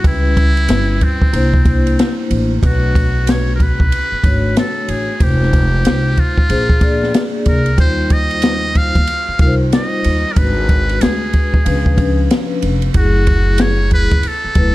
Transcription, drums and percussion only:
0.04 kick, ride
0.37 kick, ride
0.57 ride
0.69 snare, hi-hat pedal, ride
1.01 kick, ride
1.22 kick
1.33 ride
1.54 kick
1.65 kick, ride
1.87 ride
1.99 snare, hi-hat pedal, ride
2.31 ride
2.63 kick, ride
2.95 kick, ride
3.27 snare, hi-hat pedal, ride
3.60 kick, ride
3.80 kick
3.92 ride
4.24 kick, ride
4.57 snare, hi-hat pedal, ride
4.88 ride
5.20 kick, ride
5.43 snare
5.53 kick, ride
5.85 snare, hi-hat pedal, ride
6.17 kick, ride
6.38 kick
6.50 ride
6.70 kick
6.81 kick, ride
7.03 snare
7.14 snare, hi-hat pedal, ride
7.46 kick, ride
7.66 ride
7.78 kick, ride
8.10 kick, ride
8.31 ride
8.42 snare, hi-hat pedal, ride
8.75 kick, ride
8.95 kick, ride
9.07 ride
9.39 kick, ride
9.73 snare, hi-hat pedal, ride
10.04 ride
10.36 kick, ride
10.69 kick, ride
10.89 ride
11.01 snare, hi-hat pedal, ride
11.33 kick, ride
11.54 kick
11.66 ride
11.86 kick
11.98 kick, ride
12.31 snare, hi-hat pedal, ride
12.62 ride
12.82 ride
12.94 kick, ride
13.27 kick, ride
13.58 snare, hi-hat pedal, ride
13.91 kick, ride
14.11 kick, ride
14.23 ride
14.55 kick, ride

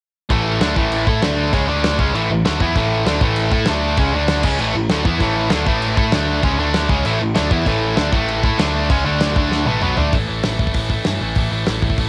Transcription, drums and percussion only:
0.30 kick, crash
0.61 snare, crash
0.76 kick
0.92 crash
1.07 kick
1.22 snare, crash
1.53 kick, crash
1.84 snare, crash
1.99 kick
2.15 crash
2.45 snare, crash
2.60 kick
2.75 kick, crash
3.06 snare, crash
3.21 kick
3.36 crash
3.52 kick
3.65 snare, crash
3.97 kick, crash
4.28 snare, crash
4.43 kick, crash
4.59 crash
4.89 snare, crash
5.05 kick
5.20 kick, crash
5.50 snare, crash
5.67 kick
5.82 crash
5.97 kick
6.12 snare, crash
6.43 kick, crash
6.74 snare, crash
6.89 kick
7.05 crash
7.35 snare, crash
7.51 kick
7.66 kick, crash
7.97 snare, crash
8.13 kick
8.28 crash
8.43 kick
8.59 snare, crash
8.90 kick, crash
9.21 snare, crash
9.36 kick
9.52 snare
9.66 high tom
9.82 mid tom
9.97 floor tom
10.13 kick, open hi-hat
10.43 snare, open hi-hat
10.59 kick
10.67 kick
10.74 kick, open hi-hat
10.90 kick
11.05 snare, open hi-hat
11.35 kick, open hi-hat
11.66 snare, open hi-hat
11.82 kick
11.90 kick
11.98 kick, open hi-hat

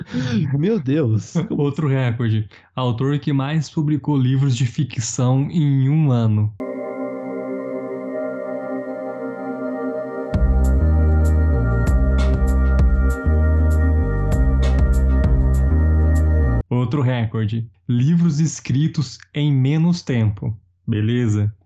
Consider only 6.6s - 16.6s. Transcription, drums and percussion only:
10.34 kick
10.64 shaker
11.25 shaker
11.87 kick, shaker
12.18 cross-stick
12.34 kick
12.48 shaker
12.79 kick
13.10 shaker
13.71 shaker
14.32 kick, shaker
14.63 cross-stick
14.79 kick
14.93 shaker
15.24 kick
15.54 shaker
16.16 shaker

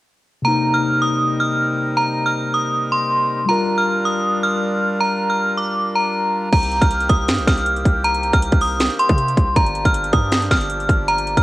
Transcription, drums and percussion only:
6.52 kick, closed hi-hat, crash
6.63 closed hi-hat
6.71 closed hi-hat
6.81 kick, closed hi-hat
6.90 closed hi-hat
7.00 closed hi-hat
7.09 kick, closed hi-hat
7.28 finger snap, snare, closed hi-hat
7.38 closed hi-hat
7.47 finger snap, kick, snare, closed hi-hat
7.57 closed hi-hat
7.66 closed hi-hat
7.76 closed hi-hat
7.85 kick, closed hi-hat
8.04 closed hi-hat
8.14 closed hi-hat
8.23 closed hi-hat
8.33 kick, closed hi-hat
8.42 closed hi-hat
8.52 kick, closed hi-hat
8.61 open hi-hat
8.80 finger snap, snare, closed hi-hat
8.90 closed hi-hat
8.99 closed hi-hat
9.09 kick, closed hi-hat
9.18 closed hi-hat
9.28 closed hi-hat
9.37 kick, closed hi-hat
9.56 kick, closed hi-hat
9.66 closed hi-hat
9.75 closed hi-hat
9.85 kick, closed hi-hat
9.94 closed hi-hat
10.04 closed hi-hat
10.13 kick, closed hi-hat
10.32 finger snap, snare, closed hi-hat
10.42 closed hi-hat
10.51 finger snap, kick, snare, closed hi-hat
10.61 closed hi-hat
10.70 closed hi-hat
10.80 closed hi-hat
10.89 kick, closed hi-hat
11.08 closed hi-hat
11.18 closed hi-hat
11.27 closed hi-hat
11.37 kick, closed hi-hat

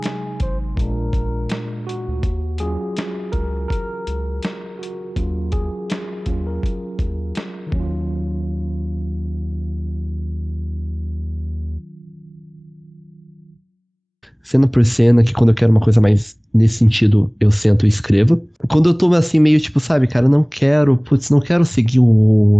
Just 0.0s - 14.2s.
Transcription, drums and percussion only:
0.03 finger snap, snare, closed hi-hat
0.40 kick, closed hi-hat
0.77 kick, closed hi-hat
1.13 kick, closed hi-hat
1.49 finger snap, snare, closed hi-hat
1.89 closed hi-hat
2.23 kick, closed hi-hat
2.58 closed hi-hat
2.97 snare, closed hi-hat
3.33 kick, closed hi-hat
3.70 kick, closed hi-hat
4.07 closed hi-hat
4.43 snare, closed hi-hat
4.83 closed hi-hat
5.16 kick, closed hi-hat
5.52 kick, closed hi-hat
5.90 snare, closed hi-hat
6.26 kick, closed hi-hat
6.63 kick, closed hi-hat
6.99 kick, closed hi-hat
7.35 snare, closed hi-hat
7.72 kick

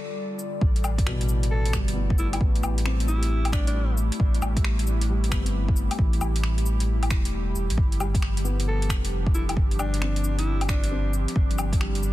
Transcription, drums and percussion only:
0.39 cabasa
0.61 kick
0.76 closed hi-hat
0.84 cabasa, low woodblock
0.98 kick, closed hi-hat
1.07 finger snap
1.21 closed hi-hat
1.29 cabasa
1.43 closed hi-hat
1.66 closed hi-hat
1.73 finger snap, kick, cabasa
1.88 closed hi-hat
2.10 kick
2.18 cabasa
2.33 closed hi-hat, low woodblock
2.41 kick
2.55 closed hi-hat
2.63 cabasa, low woodblock
2.78 closed hi-hat
2.86 finger snap
3.00 closed hi-hat
3.08 cabasa
3.23 closed hi-hat
3.45 closed hi-hat, low woodblock
3.52 finger snap, kick, cabasa
3.67 closed hi-hat
3.98 cabasa
4.12 closed hi-hat
4.20 kick
4.34 closed hi-hat
4.42 cabasa, low woodblock
4.57 kick, closed hi-hat
4.64 finger snap
4.79 closed hi-hat
4.87 cabasa
5.01 closed hi-hat
5.24 closed hi-hat
5.32 finger snap, kick, cabasa
5.46 closed hi-hat
5.68 kick
5.76 cabasa
5.91 closed hi-hat, low woodblock
5.99 kick
6.13 closed hi-hat
6.21 cabasa, low woodblock
6.36 closed hi-hat
6.44 finger snap
6.58 closed hi-hat
6.66 cabasa
6.80 closed hi-hat
7.03 closed hi-hat, low woodblock
7.11 finger snap, kick, cabasa
7.25 closed hi-hat
7.55 cabasa
7.70 closed hi-hat
7.78 kick
7.92 closed hi-hat
8.00 cabasa, low woodblock
8.15 kick, closed hi-hat
8.22 finger snap
8.37 closed hi-hat
8.45 cabasa
8.60 closed hi-hat
8.82 closed hi-hat
8.89 finger snap, kick, cabasa
9.05 closed hi-hat
9.26 kick
9.35 cabasa
9.49 closed hi-hat, low woodblock
9.57 kick
9.71 closed hi-hat
9.79 cabasa, low woodblock
9.94 closed hi-hat
10.02 finger snap
10.16 closed hi-hat
10.24 cabasa
10.39 closed hi-hat
10.61 closed hi-hat, low woodblock
10.69 finger snap, kick, cabasa
10.84 closed hi-hat
11.14 cabasa
11.28 closed hi-hat
11.36 kick
11.51 closed hi-hat
11.58 cabasa, low woodblock
11.73 kick, closed hi-hat
11.81 finger snap
11.95 closed hi-hat
12.03 cabasa

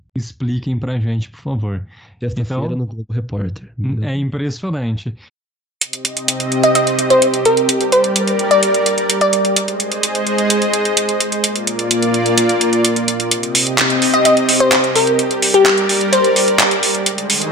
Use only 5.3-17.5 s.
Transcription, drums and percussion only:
5.81 closed hi-hat
5.93 closed hi-hat
6.05 closed hi-hat
6.17 closed hi-hat
6.28 closed hi-hat
6.40 closed hi-hat
6.52 closed hi-hat
6.63 closed hi-hat
6.75 closed hi-hat
6.87 closed hi-hat
6.99 closed hi-hat
7.10 closed hi-hat
7.22 closed hi-hat
7.34 closed hi-hat
7.45 closed hi-hat
7.57 closed hi-hat
7.69 closed hi-hat
7.81 closed hi-hat
7.92 closed hi-hat
8.04 closed hi-hat
8.16 closed hi-hat
8.28 closed hi-hat
8.39 closed hi-hat
8.51 closed hi-hat
8.63 closed hi-hat
8.74 closed hi-hat
8.86 closed hi-hat
8.98 closed hi-hat
9.10 closed hi-hat
9.21 closed hi-hat
9.33 closed hi-hat
9.45 closed hi-hat
9.56 closed hi-hat
9.68 closed hi-hat
9.80 closed hi-hat
9.92 closed hi-hat
10.03 closed hi-hat
10.15 closed hi-hat
10.27 closed hi-hat
10.38 closed hi-hat
10.50 closed hi-hat
10.62 closed hi-hat
10.73 closed hi-hat
10.85 closed hi-hat
10.97 closed hi-hat
11.09 closed hi-hat
11.20 closed hi-hat
11.32 closed hi-hat
11.44 closed hi-hat
11.56 closed hi-hat
11.67 closed hi-hat
11.79 closed hi-hat
11.91 closed hi-hat
12.02 closed hi-hat
12.14 closed hi-hat
12.26 closed hi-hat
12.38 closed hi-hat
12.49 closed hi-hat
12.61 closed hi-hat
12.73 closed hi-hat
12.85 closed hi-hat
12.96 closed hi-hat
13.08 closed hi-hat
13.20 closed hi-hat
13.31 closed hi-hat
13.43 closed hi-hat
13.55 open hi-hat
13.67 closed hi-hat
13.78 clap, closed hi-hat
13.90 closed hi-hat
14.02 open hi-hat
14.14 closed hi-hat
14.25 closed hi-hat
14.37 closed hi-hat
14.49 open hi-hat
14.60 closed hi-hat
14.72 clap, closed hi-hat
14.84 closed hi-hat
14.96 open hi-hat
15.07 closed hi-hat
15.19 closed hi-hat
15.31 closed hi-hat
15.42 open hi-hat
15.54 closed hi-hat
15.66 clap, closed hi-hat
15.78 closed hi-hat
15.89 open hi-hat
16.01 closed hi-hat
16.13 closed hi-hat
16.24 closed hi-hat
16.36 open hi-hat
16.48 closed hi-hat
16.59 clap, closed hi-hat
16.71 closed hi-hat
16.83 open hi-hat
16.95 closed hi-hat
17.06 closed hi-hat
17.18 closed hi-hat
17.30 open hi-hat
17.42 closed hi-hat

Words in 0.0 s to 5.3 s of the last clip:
Expliquem pra gente, por favor. Sexta-feira então, no Globo Repórter. É impressionante.